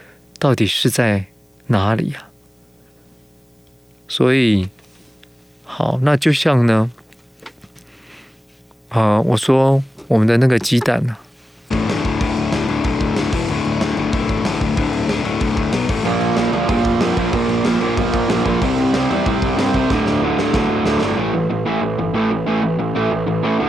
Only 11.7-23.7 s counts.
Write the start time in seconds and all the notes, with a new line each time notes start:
Already playing: D2 A2 D3
11.73 A1, kick, crash
11.88 A1 D2 A2 D3, snare, crash
12.04 D1 D2 A2 D3, kick, crash
12.20 D1 D2 A2 D3, kick, crash
12.36 D1, crash
12.52 D1 D2 A2 D3, snare, crash
12.68 D1 D2 A2 D3, crash
12.84 B1 D2 A2 D3, kick, crash
13.00 D2, kick, crash
13.16 D1 D2 A2 D3, snare, crash
13.32 E1 E2 B2 E3, kick, crash
13.48 D1 D2 A2 D3, crash
13.65 D1, crash
13.80 D1 D2 A2 D3, snare, crash
13.97 G1 D2 A2 D3, crash
14.13 B1 D2 A2 D3, kick, crash
14.29 A1, kick, crash
14.45 A1 D2 A2 D3, snare, crash
14.61 D1 D2 A2 D3, kick, crash
14.77 D1 D2 A2 D3, kick, crash
14.93 D1, crash
15.08 D1 D2 A2 D3, snare, crash
15.24 D1 D2 A2 D3, crash
15.40 B1 D2 A2 D3, kick, crash
15.57 D2, kick, crash
15.72 B1 B2 F#3 B3, snare, crash
15.89 A1 A2 E3 A3, kick, crash
16.04 A#1 A#2 F3 A#3, crash
16.20 A#1, crash
16.36 A#1 A#2 F3 A#3, snare, crash
16.52 D2 A#2 F3 A#3, crash
16.69 G2 A#2 F3 A#3, kick, crash
16.85 F1, kick, crash
17.00 F2 A#2 F3 A#3, snare, crash
17.17 A#1 A#2 F3 A#3, kick, crash
17.33 A#1 A#2 F3 A#3, kick, crash
17.48 A#1, crash
17.64 A#1 A#2 F3 A#3, snare, crash
17.81 A#1 A#2 F3 A#3, crash
17.97 G1 A#2 F3 A#3, kick, crash
18.13 A#2, kick, crash
18.29 A#1 A#2 F3 A#3, snare, crash
18.45 A#1 A#2 F3 A#3, kick, crash
18.62 C2 C3 G3 C4, kick, crash
18.77 C2, crash
18.93 C2 C3 G3 C4, snare, crash
19.10 E2 C3 G3 C4, crash
19.26 A2 C3 G3 C4, kick, crash
19.42 G1, kick, crash
19.57 G2 C3 G3 C4, snare, crash
19.74 C2 C3 G3 C4, kick, crash
19.90 D1 D2 A2 D3, kick, snare
20.06 D1, snare
20.22 D1 D2 A2 D3
20.37 D1 D2 A2 D3, snare
20.53 B1 D2 A2 D3, kick, snare
20.70 D2
20.85 D1 D2 A2 D3, snare
21.02 G1 D2 A2 D3, snare
21.17 A1 A2 E3 A3
21.34 A1 A2 E3
21.49 A1 A2 E3
21.66 A2 E3 A3
21.82 A1 A2 E3
21.98 G1 A2 E3
22.14 A1 A2 E3 A3
22.31 A2 E3
22.46 A1 A2 E3 A3
22.62 A1 A2 E3
22.78 A1 A2 E3
22.95 A1 A2 E3 A3
23.11 A1 A2 E3
23.27 A1 A2 E3
23.44 A1 A2 E3 A3
23.59 D1 D2 A2 D3